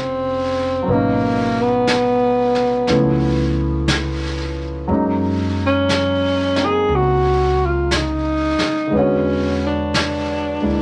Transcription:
Already playing: upright bass F1, grand piano C#3 F3 A#3 G#4 C5, tenor saxophone C4
0.83 grand piano F#3 A#4
0.88 upright bass G#1, grand piano B2 C#4, brush sweep
0.92 tenor saxophone A#3, grand piano D#4
1.62 tenor saxophone B3
1.87 brush sweep, snare, hi-hat pedal
2.55 snare
2.87 upright bass C#2, grand piano F3 A3 B3 C#4 E4, brush sweep, snare
3.88 brush sweep, snare, hi-hat pedal
4.88 upright bass F#2, grand piano F#3 G#3 A#3 C#4, brush sweep
4.93 grand piano D#4
5.66 tenor saxophone C#4
5.89 brush sweep, snare, hi-hat pedal
6.56 grand piano A#3 C4 D#4, snare
6.65 tenor saxophone G#4
6.89 upright bass C#2, brush sweep
6.96 tenor saxophone F#4
7.65 tenor saxophone F4
7.91 brush sweep, snare, hi-hat pedal
7.97 tenor saxophone D#4
8.59 muted upright bass stroke, snare
8.87 grand piano D3 G#3
8.92 upright bass E2, grand piano B3 C#5, brush sweep
8.97 tenor saxophone C#4, grand piano F#4
9.67 tenor saxophone D4
9.94 brush sweep, snare, hi-hat pedal
10.61 upright bass D2, grand piano G#3 A#3 E4

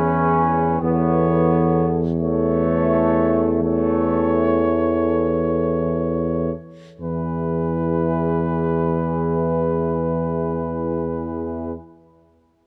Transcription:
Already playing: tuba E2, euphonium E3, trombone section C#4, french horn section G#4, cornet B4
0.81 tuba E2, euphonium E3, trombone section B3, french horn section A4, cornet C#5
2.18 euphonium E3, trombone section A3, french horn section A4, cornet C#5
3.62 euphonium E3, trombone section A3, french horn section A4, cornet C#5
6.99 tuba E2, trombone section E3, euphonium E3, french horn section G#4, cornet B4

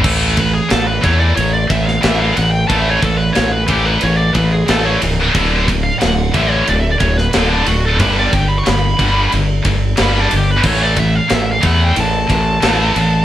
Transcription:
0.03 fingered electric bass A1, distorted electric guitar A2 E3 A3, kick, crash
0.37 distorted electric guitar A2 E3, lead electric guitar B4, kick, ride
0.54 lead electric guitar G#4
0.69 fingered electric bass A1, distorted electric guitar A2 E3, lead electric guitar A4, snare, ride
0.87 lead electric guitar B4
1.02 fingered electric bass E2, distorted electric guitar A2 E3 A3, lead electric guitar C#5, kick, ride
1.19 lead electric guitar D5
1.36 fingered electric bass A1, distorted electric guitar A2 E3, lead electric guitar C#5, ride
1.53 lead electric guitar D5
1.70 fingered electric bass A1, distorted electric guitar A2 E3, lead electric guitar E5, kick, ride
1.86 lead electric guitar F5, snare
2.02 fingered electric bass A1, distorted electric guitar A2 E3 A3, lead electric guitar E5, snare, ride
2.21 lead electric guitar F5
2.35 fingered electric bass A1, distorted electric guitar A2 E3, lead electric guitar F#5, ride
2.51 lead electric guitar G5
2.68 fingered electric bass A1, distorted electric guitar A2 E3 A3, lead electric guitar A5, kick, ride
2.78 lead electric guitar E5
2.90 lead electric guitar C#5
3.01 fingered electric bass A1, distorted electric guitar A2 E3, lead electric guitar A4, kick, ride
3.18 lead electric guitar B4
3.32 distorted electric guitar A2 E3, lead electric guitar C#5, snare, ride
3.37 fingered electric bass A1
3.52 lead electric guitar B4
3.68 fingered electric bass A1, distorted electric guitar A2 E3 A3, lead electric guitar G4, kick, ride
3.86 lead electric guitar B4
4.01 fingered electric bass A1, distorted electric guitar A2 E3, lead electric guitar C#5, ride
4.16 lead electric guitar D5
4.33 fingered electric bass A1, distorted electric guitar A2 E3, lead electric guitar B4, kick, ride
4.52 lead electric guitar G#4
4.68 fingered electric bass A1, distorted electric guitar A2 E3 A3, lead electric guitar A4, snare, ride
4.85 lead electric guitar C#5
5.01 fingered electric bass C#1, distorted electric guitar A2 E3, ride
5.34 fingered electric bass D1, distorted electric guitar D2 A2 D3, kick, ride
5.67 distorted electric guitar D2 A2, kick, ride
5.84 lead electric guitar F5
5.99 distorted electric guitar D2 A2, lead electric guitar F#5, snare, ride
6.03 fingered electric bass D1
6.34 fingered electric bass A1, distorted electric guitar D2 A2 D3, lead electric guitar E5, kick, ride
6.51 lead electric guitar C#5
6.67 fingered electric bass D1, distorted electric guitar D2 A2, lead electric guitar D5, ride
6.80 lead electric guitar E5
6.91 lead electric guitar D5
7.00 fingered electric bass D1, distorted electric guitar D2 A2, lead electric guitar C#5, kick, ride
7.17 lead electric guitar B4, snare
7.33 fingered electric bass D1, distorted electric guitar D2 A2 D3, lead electric guitar A4, snare, ride
7.49 lead electric guitar D4
7.66 fingered electric bass D1, distorted electric guitar D2 A2, lead electric guitar F#4, ride
7.85 lead electric guitar A4
7.98 fingered electric bass G1, distorted electric guitar G2 D3 G3, lead electric guitar B4, kick, ride
8.19 lead electric guitar D5
8.32 fingered electric bass G1, distorted electric guitar G2 D3, lead electric guitar G5, kick, ride
8.49 lead electric guitar B5
8.58 lead electric guitar C#6
8.65 fingered electric bass G1, distorted electric guitar G2 D3, snare, ride
8.69 lead electric guitar B5
8.99 fingered electric bass G1, distorted electric guitar G2 D3 G3, kick, ride
9.32 fingered electric bass G1, distorted electric guitar G2 D3, ride
9.65 fingered electric bass G1, distorted electric guitar G2 D3, kick, ride
9.97 fingered electric bass G1, distorted electric guitar G2 D3 G3, snare, ride
10.02 lead electric guitar B4
10.18 lead electric guitar D4
10.31 fingered electric bass G1, distorted electric guitar G2 D3, ride
10.37 lead electric guitar G4
10.51 lead electric guitar B4
10.63 fingered electric bass A1, distorted electric guitar A2 E3 A3, kick, crash
10.68 lead electric guitar C#5
10.83 lead electric guitar D5
10.96 distorted electric guitar A2 E3, lead electric guitar E5, kick, ride
11.15 lead electric guitar F5
11.29 fingered electric bass A1, distorted electric guitar A2 E3, snare, ride
11.34 lead electric guitar E5
11.52 lead electric guitar F5
11.62 fingered electric bass E2, distorted electric guitar A2 E3 A3, kick, ride
11.67 lead electric guitar F#5
11.84 lead electric guitar G5
11.96 fingered electric bass A1, distorted electric guitar A2 E3, ride
12.00 lead electric guitar A5
12.29 fingered electric bass A1, distorted electric guitar A2 E3, kick, ride
12.62 fingered electric bass A1, distorted electric guitar A2 E3 A3, snare, ride
12.96 fingered electric bass A1, distorted electric guitar A2 E3, ride

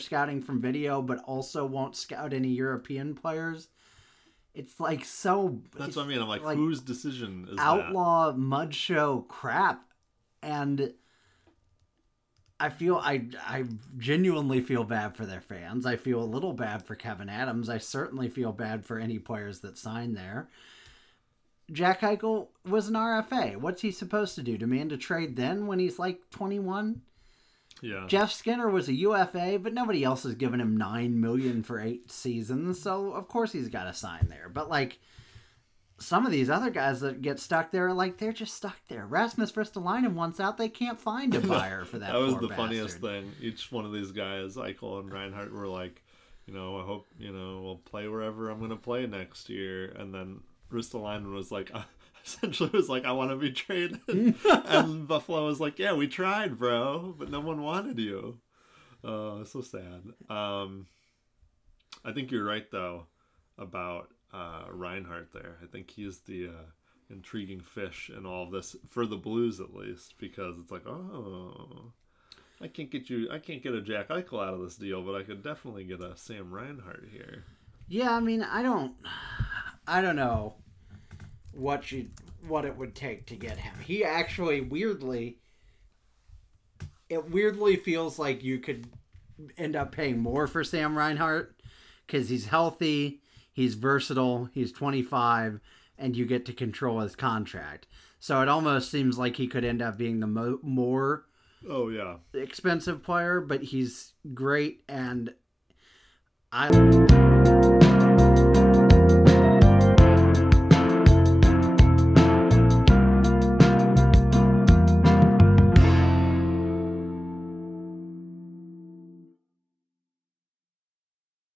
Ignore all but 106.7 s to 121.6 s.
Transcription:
Already playing: tonewheel organ F3 C4 E4 A4
106.72 picked electric bass A#1, clean electric guitar C4 E4 A4, closed hi-hat
106.92 closed hi-hat
107.07 picked electric bass C2, clean electric guitar C3 G3 A#3 F4, tonewheel organ G3 C4 F4, kick, closed hi-hat
107.12 tonewheel organ A#4
107.44 clean electric guitar G3 A#3 F4, closed hi-hat
107.63 closed hi-hat
107.80 clean electric guitar C3 G3 A#3 F4, snare, closed hi-hat
108.00 closed hi-hat
108.17 picked electric bass C2, clean electric guitar G3 A#3 F4, closed hi-hat
108.36 closed hi-hat
108.52 clean electric guitar C3 G3 A#3 F4, closed hi-hat
108.74 closed hi-hat
108.89 picked electric bass E2, clean electric guitar G3 A#3 F4, kick, closed hi-hat
109.09 closed hi-hat
109.25 clean electric guitar C3 G3 A#3 F4, tonewheel organ C5 A#5, snare, closed hi-hat
109.44 tonewheel organ E5
109.61 picked electric bass G1, clean electric guitar G3 A#3 F4, tonewheel organ D5 G5, kick, closed hi-hat
109.80 tonewheel organ C5, closed hi-hat
109.97 picked electric bass F1, clean electric guitar F3 C4 E4 A4, kick, closed hi-hat
110.17 closed hi-hat
110.34 clean electric guitar C4 E4 A4, closed hi-hat
110.52 kick, closed hi-hat
110.71 clean electric guitar F3 C4 E4 A4, snare, closed hi-hat
110.89 closed hi-hat
111.06 picked electric bass F1, clean electric guitar C4 E4 A4, kick, closed hi-hat
111.25 closed hi-hat
111.43 clean electric guitar F3 C4 E4 A4, kick, closed hi-hat
111.62 closed hi-hat
111.78 picked electric bass E1, clean electric guitar C4 E4 A4, kick, closed hi-hat
111.98 closed hi-hat
112.15 clean electric guitar F3 C4 E4 A4, snare, closed hi-hat
112.51 picked electric bass A#1, clean electric guitar C4 E4 A4, closed hi-hat
112.70 closed hi-hat
112.87 picked electric bass C2, clean electric guitar C3 G3 A#3 F4, kick, closed hi-hat
113.22 clean electric guitar G3 A#3 F4, closed hi-hat
113.41 closed hi-hat
113.59 clean electric guitar C3 G3 A#3 F4, snare, closed hi-hat
113.79 closed hi-hat
113.95 picked electric bass C2, clean electric guitar G3 A#3 F4, closed hi-hat
114.14 kick, closed hi-hat
114.31 clean electric guitar C3 G3 A#3 F4, closed hi-hat
114.67 picked electric bass E2, clean electric guitar G3 A#3 F4, kick, closed hi-hat
114.88 closed hi-hat
115.03 clean electric guitar C3 G3 A#3 F4, snare
115.22 high tom
115.39 picked electric bass G1, clean electric guitar G3 A#3 F4, mid tom
115.58 floor tom
115.72 picked electric bass F1, clean electric guitar F3, crash
115.76 clean electric guitar C4, kick
115.81 clean electric guitar E4 A4

